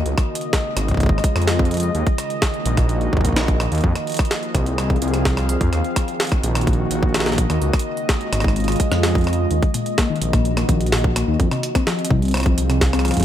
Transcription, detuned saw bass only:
X:1
M:4/4
L:1/16
Q:1/4=127
K:Ebdor
V:1 name="Detuned saw bass" clef=bass
D,, z4 z A,,,4 z F,,4- F,, | E,, z4 z B,,,4 B,,,4- B,,, E,, | F,, z4 z C,,4 C,,4- C,, F,, | E,, z4 z B,,,4 B,,,4- B,,, E,, |
D,, z4 z A,,,4 z F,,4- F,, | E,, z4 z B,,,4 B,,,4- B,,, E,, | F,, z4 z C,,4 C,,4- C,, F,, |]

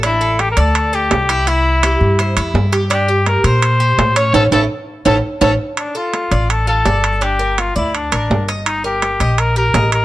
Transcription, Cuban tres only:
X:1
M:4/4
L:1/8
Q:1/4=167
K:Dm
V:1 name="Cuban tres"
D A2 d2 A2 E | E2 G2 c E2 G | D G2 B2 G2 ^C | [^CEA] [CEA] z2 [CEA] z [CEA] z |
z A2 d2 F d2 | D B2 d2 B2 _e- | _e B2 e2 G e2 |]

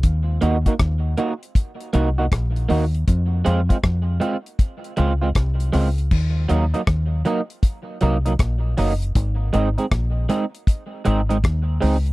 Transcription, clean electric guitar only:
X:1
M:4/4
L:1/16
Q:"Swing 16ths" 1/4=79
K:Ebdor
V:1 name="Clean electric guitar"
z2 [B,EG] [B,EG] z2 [B,EG] z3 [B,EG] [B,EG] z2 [B,EG] z | z2 [A,CF] [A,CF] z2 [A,CF] z3 [A,CF] [A,CF] z2 [A,CF] z | z2 [G,B,E] [G,B,E] z2 [G,B,E] z3 [G,B,E] [G,B,E] z2 [G,B,E] z | z2 [A,CE] [A,CE] z2 [A,CE] z3 [A,CE] [A,CE] z2 [A,CE] z |]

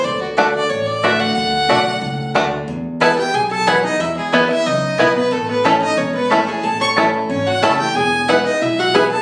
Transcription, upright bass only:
X:1
M:4/4
L:1/8
Q:1/4=182
K:E
V:1 name="Upright bass" clef=bass
=D,,4 A,,,4 | =D,,2 B,,,2 C,,2 D,,2 | E,,4 B,,,4 | E,,4 C,,2 B,,,2 |
A,,,4 E,,,4 | A,,,4 G,,,2 F,,,2 | E,,,4 B,,,4 |]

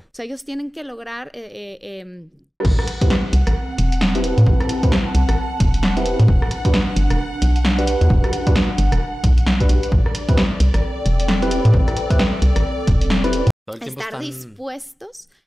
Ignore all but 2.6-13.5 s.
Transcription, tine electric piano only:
X:1
M:4/4
L:1/16
Q:"Swing 16ths" 1/4=132
K:Ador
V:1 name="Tine electric piano"
z3 [CEGB] z8 z [CEGB]3- | [CEGB]3 [CEGB] z8 z [CEGB]3 | z3 [DFGB] z8 z [DFGB]3- | [DFGB]3 [DFGB] z8 z [DFGB]3 |
z3 [CEGB] z8 z [CEGB]3- | [CEGB]3 [CEGB] z8 z [CEGB]3 |]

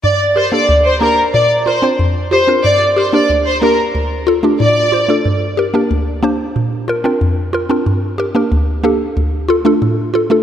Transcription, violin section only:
X:1
M:4/4
L:1/16
Q:1/4=92
K:Gm
V:1 name="Violin section"
d z c d z c B z d z c z3 c z | d z c d z c B z4 z d3 z | z16 | z16 |]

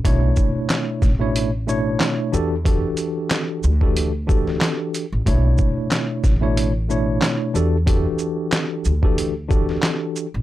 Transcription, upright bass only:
X:1
M:4/4
L:1/16
Q:"Swing 16ths" 1/4=92
K:Edor
V:1 name="Upright bass" clef=bass
B,,,2 z4 A,,,6 z2 E,,2- | E,,2 z4 D,,6 z3 A,,, | B,,,2 z4 A,,,6 z2 E,,2- | E,,2 z4 D,,6 z3 A,,, |]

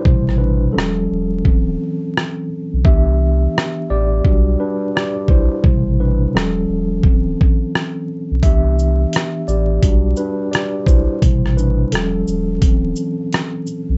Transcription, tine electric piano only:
X:1
M:4/4
L:1/8
Q:"Swing 16ths" 1/4=86
K:Dmix
V:1 name="Tine electric piano"
[Ec] [DB] A4- A z | [Ge]3 [Gd]2 [DB] [Gd] [Ec]- | [Ec] [DB] A4- A z | [Ge]3 [Gd]2 [DB] [Gd] [Ec]- |
[Ec] [DB] A4- A z |]
V:2 name="Tine electric piano" clef=bass
[B,,C,G,]2 [^E,G,^C] z [=E,F,=C]3 z | [E,B,D] z3 [G,DF] z3 | [B,,C,G,]2 [^E,G,^C]2 [=E,F,=C]4 | [E,B,D]3 z [G,DF] z3 |
[B,,C,G,]2 [^E,G,^C]2 [=E,F,=C] z3 |]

